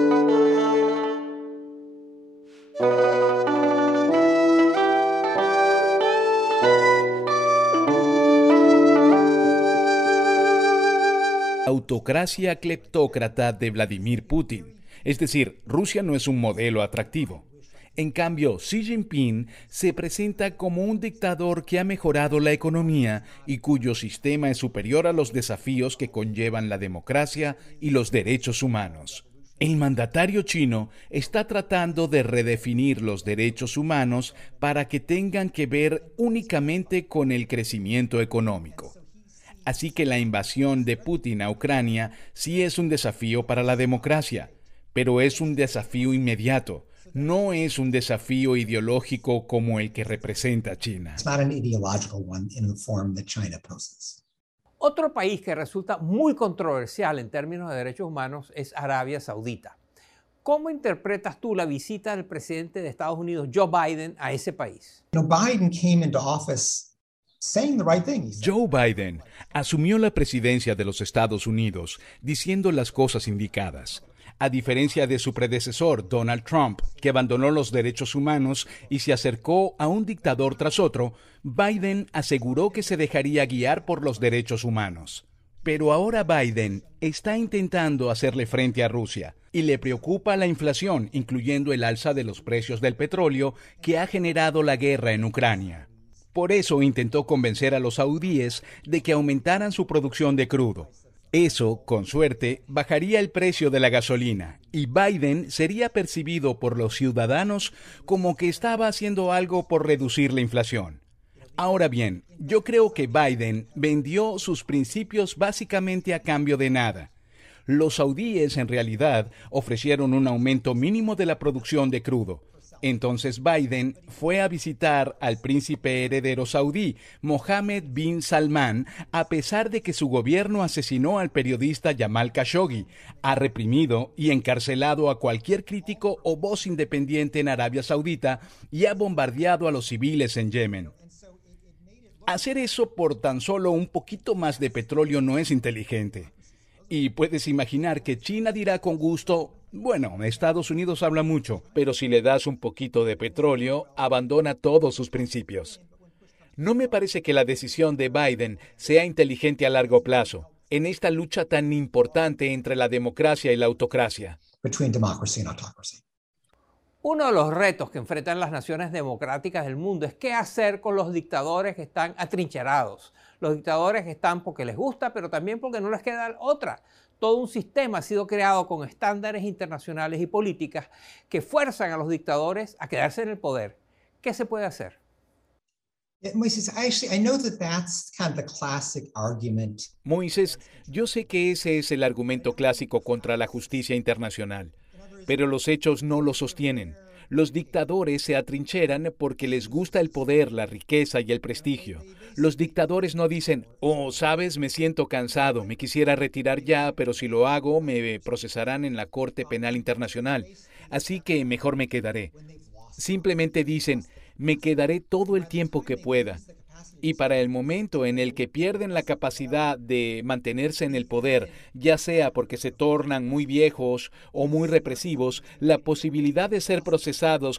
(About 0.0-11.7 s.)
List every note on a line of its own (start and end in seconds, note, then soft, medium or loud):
0.00 0.88 D3 medium
0.00 0.21 B4 medium
0.00 0.22 B4 medium
0.11 0.26 B3 medium
0.25 0.35 A3 medium
0.25 1.16 A4 medium
0.25 1.18 A4 medium
0.36 0.42 A3 soft
0.45 0.51 A3 soft
0.52 0.56 A3 soft
0.58 0.64 A3 soft
0.66 0.72 A3 soft
0.74 0.80 A3 soft
0.82 0.87 A3 soft
0.88 0.94 A3 soft
0.96 1.02 A3 soft
1.03 1.09 A3 soft
2.75 2.84 D5 medium
2.80 4.10 B2 medium
2.80 2.90 B3 medium
2.80 2.92 B4 medium
2.80 3.45 B4 medium
2.90 2.97 B3 soft
2.90 2.99 D5 medium
2.98 3.03 B3 soft
2.98 3.08 B4 medium
3.04 3.12 B3 soft
3.04 3.17 D5 medium
3.13 3.20 B3 medium
3.13 3.49 B4 medium
3.22 3.28 B3 soft
3.29 3.36 B3 soft
3.46 3.54 D4 medium
3.46 4.12 D4 medium
3.46 4.13 D5 medium
3.55 3.62 D4 soft
3.63 3.69 D4 medium
3.71 3.77 D4 soft
3.78 3.85 D4 medium
3.88 3.93 D4 soft
3.94 4.01 D4 soft
4.09 5.99 E3 medium
4.09 4.74 E4 medium
4.09 4.76 E5 medium
4.14 4.57 E4 medium
4.59 4.74 E4 medium
4.75 5.34 G4 medium
4.75 5.20 G4 medium
4.75 5.38 G5 medium
5.24 5.37 A4 medium
5.35 7.25 G3 medium
5.35 5.97 G4 medium
5.35 5.78 G4 medium
5.35 5.97 G5 medium
5.81 6.02 G4 medium
5.81 5.86 A4 soft
6.00 6.44 A4 medium
6.00 6.47 A4 medium
6.00 6.67 A5 medium
6.48 6.65 A4 medium
6.48 6.63 A4 medium
6.62 7.87 B2 medium
6.62 6.97 B4 medium
6.62 6.99 B4 medium
6.66 7.00 B5 loud
7.27 7.75 D5 medium
7.27 7.70 D5 medium
7.27 7.85 D6 medium
7.73 7.86 E4 medium
7.73 7.88 E4 medium
7.86 9.72 D3 medium
7.86 7.97 D4 medium
7.86 8.45 D4 medium
7.86 8.53 D5 medium
7.96 8.04 E4 medium
8.02 8.13 D4 medium
8.11 8.20 E4 medium
8.18 8.51 D4 medium
8.50 8.99 E4 medium
8.50 8.78 E4 medium
8.50 8.99 E5 medium
8.78 8.92 D4 medium
8.96 9.10 D4 medium
8.96 9.13 D4 medium
8.96 9.15 D5 medium
9.09 10.97 G3 soft
9.09 11.67 G4 medium
9.13 11.67 G5 loud
9.44 10.68 D4 soft
9.74 10.99 G4 soft
10.06 11.31 A4 soft
10.37 11.62 D5 soft